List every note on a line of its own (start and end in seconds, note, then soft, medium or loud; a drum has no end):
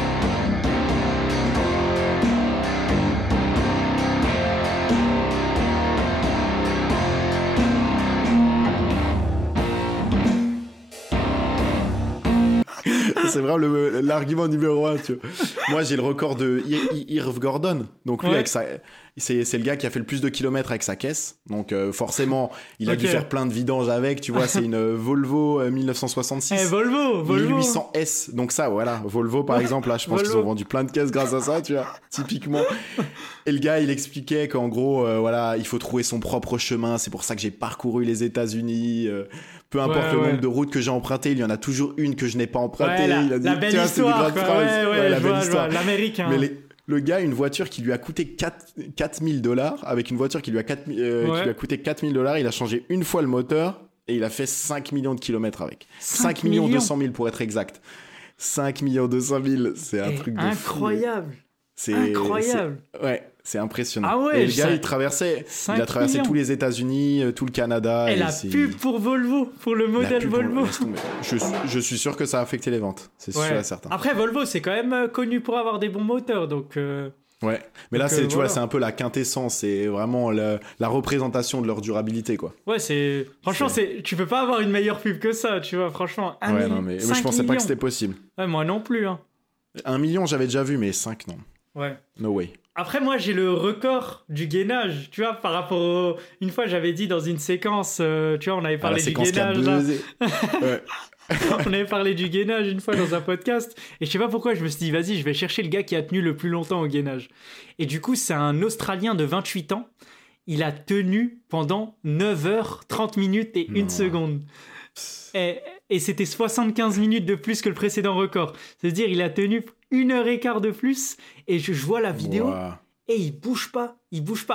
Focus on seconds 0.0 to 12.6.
0.00 0.18 C1 loud
0.00 0.21 C2 medium
0.00 0.21 G2 medium
0.00 0.22 C3 loud
0.22 0.41 G1 loud
0.22 0.41 G2 medium
0.22 0.42 D3 medium
0.22 kick loud
0.22 crash medium
0.43 0.62 C1 medium
0.43 0.63 C2 medium
0.43 0.64 G2 medium
0.63 0.87 C1 loud
0.63 0.87 C2 medium
0.63 0.88 G2 medium
0.63 0.89 C3 medium
0.63 kick loud
0.63 crash medium
0.88 1.51 C1 loud
0.88 1.54 C2 loud
0.88 1.55 G2 loud
0.88 1.54 C3 loud
0.88 kick loud
0.88 crash medium
1.29 crash medium
1.44 snare soft
1.54 2.18 F1 medium
1.54 2.21 F2 medium
1.54 2.21 C3 medium
1.54 2.22 F3 medium
1.54 kick loud
1.54 crash loud
1.96 crash medium
2.22 2.85 C1 loud
2.22 2.88 C2 loud
2.22 2.89 G2 loud
2.22 2.89 C3 loud
2.22 kick loud
2.22 snare loud
2.22 crash medium
2.63 crash medium
2.88 3.08 G1 medium
2.88 3.09 G2 loud
2.88 3.09 D3 medium
2.88 kick loud
2.88 crash medium
3.10 3.29 C1 medium
3.10 3.29 C2 medium
3.10 3.30 G2 medium
3.30 3.54 C1 loud
3.30 3.54 C2 medium
3.30 3.55 G2 loud
3.30 3.56 C3 medium
3.30 kick loud
3.30 crash medium
3.56 4.19 C1 loud
3.56 4.24 C2 loud
3.56 4.24 G2 loud
3.56 4.24 C3 loud
3.56 kick loud
3.56 crash medium
3.98 crash medium
4.22 4.85 F1 medium
4.22 4.89 F2 medium
4.22 4.89 C3 medium
4.22 4.90 F3 loud
4.22 kick loud
4.22 crash medium
4.64 crash medium
4.89 5.52 C1 loud
4.89 5.56 C2 medium
4.89 5.56 G2 loud
4.89 5.57 C3 loud
4.89 kick loud
4.89 snare loud
4.89 crash medium
5.31 crash medium
5.56 5.95 D#1 loud
5.56 5.96 D#2 medium
5.56 5.97 A#2 medium
5.56 5.97 D#3 loud
5.56 kick loud
5.56 crash medium
5.97 6.21 F1 loud
5.97 6.22 F2 loud
5.97 6.22 C3 medium
5.97 6.22 F3 loud
5.97 kick loud
5.97 crash medium
6.22 6.86 C1 loud
6.22 6.89 C2 loud
6.22 6.89 G2 loud
6.22 6.90 C3 loud
6.22 kick loud
6.22 crash medium
6.65 crash medium
6.90 7.53 F1 medium
6.90 7.56 F2 medium
6.90 7.57 C3 medium
6.90 7.57 F3 loud
6.90 kick loud
6.90 crash medium
7.32 crash medium
7.57 8.20 C1 loud
7.57 8.23 C2 medium
7.57 8.24 G2 medium
7.57 8.25 C3 loud
7.57 kick loud
7.57 snare loud
7.57 crash medium
7.98 crash medium
8.23 8.62 D#1 loud
8.23 8.64 D#2 medium
8.23 8.64 A#2 medium
8.23 8.65 D#3 medium
8.23 snare medium
8.65 8.89 F1 loud
8.65 8.90 F2 medium
8.65 8.91 C3 medium
8.65 8.91 F3 loud
8.65 mid tom loud
8.78 floor tom loud
8.90 9.10 C1 loud
8.90 9.10 C2 loud
8.90 9.10 G2 loud
8.90 kick loud
8.90 open hi-hat medium
9.11 9.42 C1 medium
9.11 9.40 C2 medium
9.11 9.40 G2 medium
9.56 9.96 A#1 medium
9.56 9.97 A#2 medium
9.56 9.97 F3 medium
9.56 9.98 A#3 medium
9.56 kick loud
9.56 open hi-hat medium
9.99 10.11 C1 medium
9.99 10.11 C2 medium
9.99 10.12 G2 medium
10.12 10.24 C1 loud
10.12 10.24 C2 medium
10.12 10.24 G2 medium
10.12 kick loud
10.24 snare loud
10.24 open hi-hat medium
10.91 open hi-hat medium
11.12 11.55 C1 medium
11.12 11.56 C2 medium
11.12 11.57 G2 loud
11.12 11.58 C3 loud
11.12 kick loud
11.58 11.78 C1 loud
11.58 11.78 C2 loud
11.58 11.78 G2 loud
11.58 kick loud
11.58 open hi-hat medium
11.78 12.10 C1 medium
11.78 12.08 C2 medium
11.78 12.08 G2 medium
12.25 12.62 A#1 medium
12.25 12.62 A#2 medium
12.25 12.62 F3 medium
12.25 12.62 A#3 loud
12.25 kick loud
12.25 open hi-hat medium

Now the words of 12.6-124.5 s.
c'est vraiment l'argument numéro un, tu vois. Moi, j'ai le record de Ir- Ir- Irv Gordon. Donc, lui, Ouais. avec sa. C'est c'est le gars qui a fait le plus de kilomètres avec sa caisse. Donc, euh, forcément, il a dû faire plein de vidanges avec, tu vois. C'est une euh, Volvo euh, 1966. Eh, Volvo, Volvo. 1800S. Donc ça, voilà. Volvo, par exemple, là, je pense qu'ils ont vendu plein de caisses grâce à ça, tu vois, typiquement. Et le gars, il expliquait qu'en gros, euh, voilà, il faut trouver son propre chemin. C'est pour ça que j'ai parcouru les États-Unis. euh, peu importe Ouais, le ouais. nombre de routes que j'ai empruntées, il y en a toujours une que je n'ai pas empruntée. Ouais, la, il a dit, la belle histoire, quoi. la belle vois, histoire. L'américain. Mais les- le gars, une voiture qui lui a coûté 4, 4000 dollars, avec une voiture qui lui, a 4, euh, Ouais. qui lui a coûté 4000 dollars, il a changé une fois le moteur et il a fait 5 millions de kilomètres avec. 5 5 millions millions 200 000 pour être exact. 5 millions 200 000, c'est un Eh, truc de fou. incroyable. C'est Incroyable. Ouais, c'est impressionnant. Ah ouais, et le gars, il traversait, 5 il a traversé millions. tous les États-Unis, euh, tout le Canada. Et et la pub pour Volvo, pour le modèle pour Volvo. Je, suis- je suis sûr que ça a affecté les ventes. C'est Ouais. sûr et certain. Après, Volvo, c'est quand même euh, connu pour avoir des bons moteurs, donc. euh, Ouais. Mais là, c'est, euh, tu voilà. vois, c'est un peu la quintessence. C'est vraiment la, la représentation de leur durabilité, quoi. Ouais, c'est. Franchement, c'est. Tu peux pas avoir une meilleure pub que ça, tu vois, franchement. Un ouais, million- non, mais, mais je 5 pensais pas que c'était possible. Ouais, moi non plus, hein. Un million, j'avais déjà vu, mais 5, non. Ouais. No way. Après, moi, j'ai le record du gainage, tu vois, par rapport au... Une fois, j'avais dit dans une séquence, euh, tu vois, on avait Ah, parlé du gainage, là. ouais. on avait parlé du gainage une fois dans un podcast, et je sais pas pourquoi, je me suis dit, vas-y, je vais chercher le gars qui a tenu le plus longtemps au gainage. Et du coup, c'est un Australien de 28 ans. Il a tenu pendant 9 heures, 30 minutes et 1 Non. seconde. Et, et c'était 75 minutes de plus que le précédent record. C'est-à-dire, il a tenu une heure et quart de plus, et je, je vois la vidéo, et il bouge pas, il bouge pas.